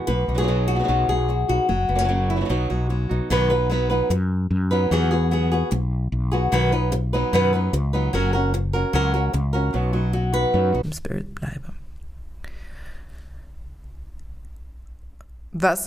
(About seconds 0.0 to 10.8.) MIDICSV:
0, 0, Header, 1, 5, 480
1, 0, Start_track
1, 0, Key_signature, 5, "major"
1, 0, Tempo, 402414
1, 88, Time_signature, 4, 2, 24, 8
1, 12917, End_track
2, 0, Start_track
2, 0, Title_t, "Nylon-string guitar"
2, 0, Program_c, 0, 24
2, 0, Note_on_c, 0, 59, 37
2, 0, Note_on_c, 0, 66, 43
2, 85, Note_on_c, 0, 71, 86
2, 92, Note_on_c, 0, 47, 62
2, 332, Note_off_c, 0, 59, 0
2, 343, Note_on_c, 0, 63, 38
2, 446, Note_off_c, 0, 71, 0
2, 451, Note_on_c, 0, 68, 79
2, 487, Note_off_c, 0, 66, 0
2, 577, Note_on_c, 0, 54, 53
2, 808, Note_on_c, 0, 66, 80
2, 1053, Note_off_c, 0, 54, 0
2, 1053, Note_on_c, 0, 54, 51
2, 1286, Note_off_c, 0, 68, 0
2, 1300, Note_on_c, 0, 68, 76
2, 1532, Note_off_c, 0, 66, 0
2, 1549, Note_on_c, 0, 66, 42
2, 1776, Note_off_c, 0, 66, 0
2, 1781, Note_on_c, 0, 66, 78
2, 1989, Note_off_c, 0, 47, 0
2, 1994, Note_off_c, 0, 63, 0
2, 2013, Note_off_c, 0, 54, 0
2, 2013, Note_on_c, 0, 54, 61
2, 2019, Note_off_c, 0, 68, 0
2, 2250, Note_on_c, 0, 59, 41
2, 2369, Note_off_c, 0, 59, 0
2, 2369, Note_on_c, 0, 61, 34
2, 2473, Note_off_c, 0, 61, 0
2, 2487, Note_on_c, 0, 61, 56
2, 2738, Note_off_c, 0, 66, 0
2, 2742, Note_on_c, 0, 64, 65
2, 2945, Note_off_c, 0, 61, 0
2, 2975, Note_on_c, 0, 47, 59
2, 2978, Note_off_c, 0, 64, 0
2, 2983, Note_on_c, 0, 63, 66
2, 3206, Note_off_c, 0, 54, 0
2, 3220, Note_on_c, 0, 54, 38
2, 3446, Note_off_c, 0, 54, 0
2, 3460, Note_on_c, 0, 54, 53
2, 3694, Note_off_c, 0, 63, 0
2, 3709, Note_on_c, 0, 63, 41
2, 3909, Note_off_c, 0, 47, 0
2, 3916, Note_off_c, 0, 63, 0
2, 3936, Note_off_c, 0, 54, 0
2, 3939, Note_on_c, 0, 47, 84
2, 3949, Note_on_c, 0, 51, 76
2, 3950, Note_on_c, 0, 54, 82
2, 3952, Note_on_c, 0, 59, 76
2, 3961, Note_on_c, 0, 63, 74
2, 3964, Note_on_c, 0, 71, 85
2, 4159, Note_off_c, 0, 71, 0
2, 4166, Note_off_c, 0, 63, 0
2, 4170, Note_off_c, 0, 47, 0
2, 4173, Note_on_c, 0, 71, 56
2, 4174, Note_off_c, 0, 59, 0
2, 4175, Note_off_c, 0, 51, 0
2, 4176, Note_off_c, 0, 54, 0
2, 4181, Note_on_c, 0, 63, 51
2, 4188, Note_on_c, 0, 59, 44
2, 4198, Note_on_c, 0, 54, 45
2, 4394, Note_off_c, 0, 54, 0
2, 4407, Note_off_c, 0, 71, 0
2, 4409, Note_on_c, 0, 54, 54
2, 4410, Note_off_c, 0, 59, 0
2, 4411, Note_off_c, 0, 63, 0
2, 4424, Note_on_c, 0, 59, 55
2, 4431, Note_on_c, 0, 63, 66
2, 4437, Note_on_c, 0, 71, 55
2, 4633, Note_off_c, 0, 71, 0
2, 4645, Note_off_c, 0, 54, 0
2, 4645, Note_off_c, 0, 63, 0
2, 4647, Note_on_c, 0, 71, 55
2, 4650, Note_off_c, 0, 59, 0
2, 4660, Note_on_c, 0, 63, 52
2, 4664, Note_on_c, 0, 59, 50
2, 4672, Note_on_c, 0, 54, 46
2, 4884, Note_off_c, 0, 71, 0
2, 4888, Note_off_c, 0, 63, 0
2, 4889, Note_off_c, 0, 54, 0
2, 4890, Note_off_c, 0, 59, 0
2, 5615, Note_on_c, 0, 71, 56
2, 5626, Note_on_c, 0, 63, 49
2, 5635, Note_on_c, 0, 59, 49
2, 5641, Note_on_c, 0, 54, 52
2, 5848, Note_off_c, 0, 71, 0
2, 5853, Note_off_c, 0, 54, 0
2, 5853, Note_off_c, 0, 63, 0
2, 5858, Note_off_c, 0, 59, 0
2, 5860, Note_on_c, 0, 52, 70
2, 5868, Note_on_c, 0, 54, 68
2, 5871, Note_on_c, 0, 59, 77
2, 5875, Note_on_c, 0, 66, 82
2, 5884, Note_on_c, 0, 68, 82
2, 6079, Note_off_c, 0, 68, 0
2, 6090, Note_off_c, 0, 52, 0
2, 6092, Note_off_c, 0, 66, 0
2, 6093, Note_on_c, 0, 68, 53
2, 6094, Note_off_c, 0, 54, 0
2, 6096, Note_off_c, 0, 59, 0
2, 6106, Note_on_c, 0, 66, 53
2, 6121, Note_on_c, 0, 59, 42
2, 6327, Note_off_c, 0, 68, 0
2, 6329, Note_off_c, 0, 59, 0
2, 6333, Note_off_c, 0, 66, 0
2, 6337, Note_on_c, 0, 54, 52
2, 6343, Note_on_c, 0, 59, 63
2, 6352, Note_on_c, 0, 66, 54
2, 6360, Note_on_c, 0, 68, 61
2, 6565, Note_off_c, 0, 68, 0
2, 6568, Note_off_c, 0, 54, 0
2, 6571, Note_off_c, 0, 59, 0
2, 6576, Note_off_c, 0, 66, 0
2, 6579, Note_on_c, 0, 68, 59
2, 6595, Note_on_c, 0, 66, 50
2, 6606, Note_on_c, 0, 59, 49
2, 6805, Note_off_c, 0, 66, 0
2, 6809, Note_off_c, 0, 59, 0
2, 6809, Note_off_c, 0, 68, 0
2, 7533, Note_on_c, 0, 68, 51
2, 7547, Note_on_c, 0, 66, 54
2, 7558, Note_on_c, 0, 59, 46
2, 7765, Note_off_c, 0, 68, 0
2, 7772, Note_off_c, 0, 66, 0
2, 7775, Note_on_c, 0, 47, 73
2, 7778, Note_off_c, 0, 59, 0
2, 7779, Note_on_c, 0, 51, 82
2, 7784, Note_on_c, 0, 54, 85
2, 7792, Note_on_c, 0, 59, 78
2, 7795, Note_on_c, 0, 63, 83
2, 7798, Note_on_c, 0, 71, 89
2, 8004, Note_off_c, 0, 71, 0
2, 8006, Note_off_c, 0, 47, 0
2, 8008, Note_off_c, 0, 51, 0
2, 8010, Note_off_c, 0, 63, 0
2, 8011, Note_off_c, 0, 54, 0
2, 8015, Note_off_c, 0, 59, 0
2, 8019, Note_on_c, 0, 71, 58
2, 8024, Note_on_c, 0, 63, 57
2, 8032, Note_on_c, 0, 59, 51
2, 8039, Note_on_c, 0, 54, 47
2, 8242, Note_off_c, 0, 54, 0
2, 8242, Note_off_c, 0, 59, 0
2, 8248, Note_off_c, 0, 71, 0
2, 8251, Note_off_c, 0, 63, 0
2, 8505, Note_on_c, 0, 71, 56
2, 8515, Note_on_c, 0, 63, 51
2, 8521, Note_on_c, 0, 59, 52
2, 8528, Note_on_c, 0, 54, 43
2, 8731, Note_off_c, 0, 71, 0
2, 8736, Note_off_c, 0, 63, 0
2, 8739, Note_off_c, 0, 59, 0
2, 8742, Note_off_c, 0, 54, 0
2, 8743, Note_on_c, 0, 47, 75
2, 8748, Note_on_c, 0, 51, 76
2, 8758, Note_on_c, 0, 54, 80
2, 8760, Note_on_c, 0, 59, 89
2, 8768, Note_on_c, 0, 63, 87
2, 8770, Note_on_c, 0, 71, 93
2, 8965, Note_off_c, 0, 71, 0
2, 8970, Note_off_c, 0, 47, 0
2, 8972, Note_off_c, 0, 51, 0
2, 8977, Note_off_c, 0, 54, 0
2, 8978, Note_off_c, 0, 59, 0
2, 8979, Note_off_c, 0, 63, 0
2, 8980, Note_on_c, 0, 71, 57
2, 8993, Note_on_c, 0, 63, 54
2, 9003, Note_on_c, 0, 59, 47
2, 9011, Note_on_c, 0, 54, 43
2, 9208, Note_off_c, 0, 71, 0
2, 9214, Note_off_c, 0, 63, 0
2, 9215, Note_off_c, 0, 54, 0
2, 9216, Note_off_c, 0, 59, 0
2, 9461, Note_on_c, 0, 71, 52
2, 9470, Note_on_c, 0, 63, 56
2, 9476, Note_on_c, 0, 59, 48
2, 9486, Note_on_c, 0, 54, 45
2, 9684, Note_off_c, 0, 54, 0
2, 9688, Note_off_c, 0, 71, 0
2, 9692, Note_off_c, 0, 63, 0
2, 9695, Note_off_c, 0, 59, 0
2, 9699, Note_on_c, 0, 54, 83
2, 9708, Note_on_c, 0, 61, 83
2, 9716, Note_on_c, 0, 66, 79
2, 9718, Note_on_c, 0, 70, 77
2, 9921, Note_off_c, 0, 70, 0
2, 9926, Note_off_c, 0, 54, 0
2, 9931, Note_off_c, 0, 61, 0
2, 9935, Note_off_c, 0, 66, 0
2, 9935, Note_on_c, 0, 70, 54
2, 9954, Note_on_c, 0, 66, 51
2, 9964, Note_on_c, 0, 61, 49
2, 10164, Note_off_c, 0, 70, 0
2, 10171, Note_off_c, 0, 61, 0
2, 10174, Note_off_c, 0, 66, 0
2, 10417, Note_on_c, 0, 70, 54
2, 10429, Note_on_c, 0, 66, 46
2, 10442, Note_on_c, 0, 61, 44
2, 10645, Note_off_c, 0, 70, 0
2, 10651, Note_off_c, 0, 66, 0
2, 10652, Note_off_c, 0, 61, 0
2, 10655, Note_on_c, 0, 54, 78
2, 10667, Note_on_c, 0, 61, 76
2, 10676, Note_on_c, 0, 66, 78
2, 10680, Note_on_c, 0, 70, 81
2, 10884, Note_off_c, 0, 54, 0
2, 10884, Note_off_c, 0, 70, 0
2, 10889, Note_off_c, 0, 61, 0
2, 10894, Note_off_c, 0, 66, 0
2, 10898, Note_on_c, 0, 70, 57
2, 10909, Note_on_c, 0, 66, 51
2, 10926, Note_on_c, 0, 61, 40
2, 11121, Note_off_c, 0, 61, 0
2, 11125, Note_off_c, 0, 70, 0
2, 11131, Note_off_c, 0, 66, 0
2, 11366, Note_on_c, 0, 70, 58
2, 11381, Note_on_c, 0, 66, 54
2, 11390, Note_on_c, 0, 61, 44
2, 11599, Note_off_c, 0, 70, 0
2, 11606, Note_off_c, 0, 66, 0
2, 11610, Note_off_c, 0, 61, 0
2, 11615, Note_on_c, 0, 47, 65
2, 11847, Note_on_c, 0, 54, 57
2, 12086, Note_on_c, 0, 66, 76
2, 12328, Note_on_c, 0, 71, 99
2, 12803, Note_off_c, 0, 66, 0
2, 12818, Note_on_c, 0, 66, 46
2, 12917, Note_off_c, 0, 47, 0
2, 12917, Note_off_c, 0, 54, 0
2, 12917, Note_off_c, 0, 66, 0
2, 12917, Note_off_c, 0, 71, 0
2, 12917, End_track
3, 0, Start_track
3, 0, Title_t, "Nylon-string guitar"
3, 0, Program_c, 1, 24
3, 409, Note_on_c, 1, 54, 37
3, 413, Note_on_c, 1, 59, 43
3, 417, Note_on_c, 1, 63, 41
3, 422, Note_on_c, 1, 66, 45
3, 447, Note_off_c, 1, 54, 0
3, 455, Note_off_c, 1, 59, 0
3, 458, Note_off_c, 1, 63, 0
3, 461, Note_off_c, 1, 66, 0
3, 461, Note_on_c, 1, 54, 45
3, 469, Note_on_c, 1, 59, 46
3, 472, Note_on_c, 1, 63, 47
3, 475, Note_on_c, 1, 66, 53
3, 497, Note_off_c, 1, 54, 0
3, 504, Note_off_c, 1, 59, 0
3, 509, Note_off_c, 1, 63, 0
3, 511, Note_on_c, 1, 54, 55
3, 512, Note_off_c, 1, 66, 0
3, 519, Note_on_c, 1, 59, 57
3, 523, Note_on_c, 1, 63, 59
3, 527, Note_on_c, 1, 66, 59
3, 561, Note_off_c, 1, 54, 0
3, 562, Note_off_c, 1, 59, 0
3, 564, Note_off_c, 1, 63, 0
3, 568, Note_on_c, 1, 47, 61
3, 571, Note_off_c, 1, 66, 0
3, 575, Note_on_c, 1, 54, 59
3, 577, Note_on_c, 1, 59, 62
3, 579, Note_on_c, 1, 63, 63
3, 586, Note_on_c, 1, 66, 60
3, 878, Note_off_c, 1, 54, 0
3, 884, Note_off_c, 1, 59, 0
3, 890, Note_off_c, 1, 63, 0
3, 893, Note_off_c, 1, 66, 0
3, 893, Note_on_c, 1, 54, 37
3, 898, Note_on_c, 1, 59, 39
3, 905, Note_on_c, 1, 63, 43
3, 907, Note_on_c, 1, 66, 42
3, 933, Note_off_c, 1, 54, 0
3, 936, Note_off_c, 1, 59, 0
3, 938, Note_off_c, 1, 63, 0
3, 945, Note_off_c, 1, 66, 0
3, 947, Note_on_c, 1, 54, 51
3, 950, Note_on_c, 1, 59, 48
3, 952, Note_on_c, 1, 63, 46
3, 960, Note_on_c, 1, 66, 56
3, 983, Note_off_c, 1, 54, 0
3, 994, Note_off_c, 1, 59, 0
3, 995, Note_off_c, 1, 63, 0
3, 997, Note_on_c, 1, 54, 56
3, 1000, Note_off_c, 1, 66, 0
3, 1008, Note_on_c, 1, 59, 55
3, 1009, Note_on_c, 1, 63, 59
3, 1015, Note_on_c, 1, 66, 62
3, 1038, Note_off_c, 1, 47, 0
3, 1044, Note_off_c, 1, 54, 0
3, 1046, Note_off_c, 1, 59, 0
3, 1048, Note_off_c, 1, 63, 0
3, 1052, Note_off_c, 1, 66, 0
3, 1052, Note_on_c, 1, 47, 64
3, 1058, Note_on_c, 1, 54, 56
3, 1061, Note_on_c, 1, 59, 59
3, 1062, Note_on_c, 1, 63, 67
3, 1067, Note_on_c, 1, 66, 68
3, 1278, Note_off_c, 1, 66, 0
3, 1284, Note_off_c, 1, 47, 0
3, 1287, Note_off_c, 1, 54, 0
3, 1288, Note_off_c, 1, 59, 0
3, 1289, Note_off_c, 1, 63, 0
3, 1292, Note_on_c, 1, 66, 39
3, 1302, Note_on_c, 1, 63, 31
3, 1318, Note_on_c, 1, 59, 28
3, 1524, Note_off_c, 1, 66, 0
3, 1525, Note_off_c, 1, 59, 0
3, 1529, Note_off_c, 1, 63, 0
3, 1771, Note_on_c, 1, 66, 42
3, 1780, Note_on_c, 1, 63, 32
3, 1795, Note_on_c, 1, 59, 28
3, 2004, Note_off_c, 1, 66, 0
3, 2009, Note_off_c, 1, 63, 0
3, 2016, Note_off_c, 1, 59, 0
3, 2330, Note_on_c, 1, 54, 36
3, 2332, Note_on_c, 1, 58, 43
3, 2335, Note_on_c, 1, 61, 39
3, 2340, Note_on_c, 1, 66, 41
3, 2369, Note_off_c, 1, 54, 0
3, 2371, Note_off_c, 1, 58, 0
3, 2376, Note_off_c, 1, 61, 0
3, 2383, Note_off_c, 1, 66, 0
3, 2383, Note_on_c, 1, 54, 45
3, 2385, Note_on_c, 1, 58, 46
3, 2390, Note_on_c, 1, 61, 45
3, 2397, Note_on_c, 1, 66, 53
3, 2419, Note_off_c, 1, 54, 0
3, 2425, Note_off_c, 1, 58, 0
3, 2428, Note_off_c, 1, 61, 0
3, 2433, Note_on_c, 1, 54, 53
3, 2434, Note_off_c, 1, 66, 0
3, 2440, Note_on_c, 1, 58, 51
3, 2442, Note_on_c, 1, 61, 58
3, 2448, Note_on_c, 1, 66, 62
3, 2478, Note_off_c, 1, 54, 0
3, 2481, Note_off_c, 1, 61, 0
3, 2482, Note_off_c, 1, 58, 0
3, 2487, Note_on_c, 1, 49, 62
3, 2488, Note_off_c, 1, 66, 0
3, 2492, Note_on_c, 1, 54, 64
3, 2495, Note_on_c, 1, 61, 59
3, 2496, Note_on_c, 1, 58, 63
3, 2502, Note_on_c, 1, 66, 68
3, 2801, Note_off_c, 1, 54, 0
3, 2815, Note_off_c, 1, 58, 0
3, 2815, Note_on_c, 1, 54, 40
3, 2818, Note_off_c, 1, 66, 0
3, 2819, Note_on_c, 1, 59, 37
3, 2822, Note_off_c, 1, 61, 0
3, 2827, Note_on_c, 1, 63, 40
3, 2832, Note_on_c, 1, 66, 45
3, 2856, Note_off_c, 1, 54, 0
3, 2860, Note_off_c, 1, 59, 0
3, 2863, Note_off_c, 1, 63, 0
3, 2869, Note_off_c, 1, 66, 0
3, 2870, Note_on_c, 1, 54, 43
3, 2874, Note_on_c, 1, 59, 41
3, 2878, Note_on_c, 1, 63, 44
3, 2883, Note_on_c, 1, 66, 45
3, 2909, Note_off_c, 1, 54, 0
3, 2912, Note_off_c, 1, 59, 0
3, 2915, Note_off_c, 1, 63, 0
3, 2920, Note_off_c, 1, 66, 0
3, 2923, Note_on_c, 1, 54, 51
3, 2926, Note_on_c, 1, 59, 51
3, 2930, Note_on_c, 1, 63, 61
3, 2935, Note_on_c, 1, 66, 52
3, 2964, Note_off_c, 1, 49, 0
3, 2964, Note_off_c, 1, 54, 0
3, 2968, Note_off_c, 1, 59, 0
3, 2972, Note_off_c, 1, 63, 0
3, 2975, Note_off_c, 1, 66, 0
3, 2978, Note_on_c, 1, 47, 55
3, 2979, Note_on_c, 1, 54, 60
3, 2982, Note_on_c, 1, 59, 64
3, 2986, Note_on_c, 1, 63, 62
3, 2990, Note_on_c, 1, 66, 64
3, 3200, Note_off_c, 1, 66, 0
3, 3209, Note_off_c, 1, 47, 0
3, 3209, Note_off_c, 1, 54, 0
3, 3211, Note_off_c, 1, 59, 0
3, 3213, Note_off_c, 1, 63, 0
3, 3214, Note_on_c, 1, 66, 40
3, 3228, Note_on_c, 1, 63, 34
3, 3237, Note_on_c, 1, 59, 28
3, 3445, Note_off_c, 1, 59, 0
3, 3446, Note_off_c, 1, 63, 0
3, 3448, Note_off_c, 1, 66, 0
3, 3689, Note_on_c, 1, 66, 38
3, 3703, Note_on_c, 1, 63, 32
3, 3715, Note_on_c, 1, 59, 30
3, 3925, Note_off_c, 1, 66, 0
3, 3932, Note_off_c, 1, 63, 0
3, 3938, Note_off_c, 1, 59, 0
3, 11604, Note_on_c, 1, 47, 52
3, 11609, Note_on_c, 1, 54, 52
3, 11619, Note_on_c, 1, 59, 58
3, 11625, Note_on_c, 1, 63, 57
3, 11634, Note_on_c, 1, 66, 68
3, 11828, Note_off_c, 1, 66, 0
3, 11837, Note_off_c, 1, 47, 0
3, 11840, Note_off_c, 1, 54, 0
3, 11842, Note_on_c, 1, 66, 39
3, 11844, Note_off_c, 1, 63, 0
3, 11845, Note_off_c, 1, 59, 0
3, 11858, Note_on_c, 1, 63, 34
3, 11869, Note_on_c, 1, 59, 34
3, 12076, Note_off_c, 1, 66, 0
3, 12080, Note_off_c, 1, 59, 0
3, 12084, Note_off_c, 1, 63, 0
3, 12317, Note_on_c, 1, 66, 41
3, 12335, Note_on_c, 1, 63, 38
3, 12342, Note_on_c, 1, 59, 38
3, 12553, Note_off_c, 1, 66, 0
3, 12555, Note_off_c, 1, 59, 0
3, 12559, Note_off_c, 1, 63, 0
3, 12559, Note_on_c, 1, 47, 52
3, 12563, Note_on_c, 1, 54, 56
3, 12569, Note_on_c, 1, 59, 65
3, 12573, Note_on_c, 1, 63, 59
3, 12585, Note_on_c, 1, 66, 65
3, 12778, Note_off_c, 1, 66, 0
3, 12792, Note_on_c, 1, 66, 37
3, 12794, Note_off_c, 1, 47, 0
3, 12795, Note_off_c, 1, 63, 0
3, 12796, Note_off_c, 1, 54, 0
3, 12799, Note_off_c, 1, 59, 0
3, 12809, Note_on_c, 1, 63, 37
3, 12817, Note_on_c, 1, 59, 29
3, 12917, Note_off_c, 1, 59, 0
3, 12917, Note_off_c, 1, 63, 0
3, 12917, Note_off_c, 1, 66, 0
3, 12917, End_track
4, 0, Start_track
4, 0, Title_t, "Fretless electric bass"
4, 0, Program_c, 2, 35
4, 98, Note_on_c, 2, 35, 80
4, 305, Note_off_c, 2, 35, 0
4, 335, Note_on_c, 2, 35, 77
4, 967, Note_off_c, 2, 35, 0
4, 1060, Note_on_c, 2, 35, 76
4, 1268, Note_off_c, 2, 35, 0
4, 1293, Note_on_c, 2, 35, 66
4, 1716, Note_off_c, 2, 35, 0
4, 1786, Note_on_c, 2, 35, 68
4, 1887, Note_off_c, 2, 35, 0
4, 2022, Note_on_c, 2, 30, 75
4, 2230, Note_off_c, 2, 30, 0
4, 2257, Note_on_c, 2, 30, 81
4, 2890, Note_off_c, 2, 30, 0
4, 2981, Note_on_c, 2, 35, 75
4, 3191, Note_off_c, 2, 35, 0
4, 3232, Note_on_c, 2, 35, 67
4, 3648, Note_off_c, 2, 35, 0
4, 3710, Note_on_c, 2, 35, 70
4, 3811, Note_off_c, 2, 35, 0
4, 3941, Note_on_c, 2, 35, 83
4, 4783, Note_off_c, 2, 35, 0
4, 4890, Note_on_c, 2, 42, 83
4, 5315, Note_off_c, 2, 42, 0
4, 5375, Note_on_c, 2, 42, 88
4, 5798, Note_off_c, 2, 42, 0
4, 5857, Note_on_c, 2, 40, 82
4, 6699, Note_off_c, 2, 40, 0
4, 6821, Note_on_c, 2, 35, 88
4, 7240, Note_off_c, 2, 35, 0
4, 7302, Note_on_c, 2, 35, 91
4, 7721, Note_off_c, 2, 35, 0
4, 7783, Note_on_c, 2, 35, 86
4, 8621, Note_off_c, 2, 35, 0
4, 8744, Note_on_c, 2, 42, 83
4, 9160, Note_off_c, 2, 42, 0
4, 9221, Note_on_c, 2, 37, 92
4, 9638, Note_off_c, 2, 37, 0
4, 9703, Note_on_c, 2, 30, 90
4, 10539, Note_off_c, 2, 30, 0
4, 10659, Note_on_c, 2, 37, 85
4, 11076, Note_off_c, 2, 37, 0
4, 11142, Note_on_c, 2, 37, 93
4, 11557, Note_off_c, 2, 37, 0
4, 11625, Note_on_c, 2, 35, 80
4, 12459, Note_off_c, 2, 35, 0
4, 12571, Note_on_c, 2, 42, 86
4, 12780, Note_off_c, 2, 42, 0
4, 12811, Note_on_c, 2, 35, 77
4, 12917, Note_off_c, 2, 35, 0
4, 12917, End_track
5, 0, Start_track
5, 0, Title_t, "Muted nylon-string guitar strokes"
5, 99, Note_on_c, 9, 29, 51
5, 218, Note_off_c, 9, 29, 0
5, 1531, Note_on_c, 9, 29, 45
5, 1650, Note_off_c, 9, 29, 0
5, 2014, Note_on_c, 9, 29, 56
5, 2134, Note_off_c, 9, 29, 0
5, 3452, Note_on_c, 9, 29, 47
5, 3571, Note_off_c, 9, 29, 0
5, 4893, Note_on_c, 9, 29, 61
5, 5013, Note_off_c, 9, 29, 0
5, 6810, Note_on_c, 9, 29, 73
5, 6929, Note_off_c, 9, 29, 0
5, 8253, Note_on_c, 9, 29, 67
5, 8372, Note_off_c, 9, 29, 0
5, 9223, Note_on_c, 9, 29, 68
5, 9343, Note_off_c, 9, 29, 0
5, 10184, Note_on_c, 9, 29, 70
5, 10303, Note_off_c, 9, 29, 0
5, 11134, Note_on_c, 9, 29, 68
5, 11253, Note_off_c, 9, 29, 0
5, 12087, Note_on_c, 9, 29, 50
5, 12206, Note_off_c, 9, 29, 0
5, 12917, End_track
0, 0, End_of_file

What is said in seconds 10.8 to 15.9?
dem Spirit bleibe. Was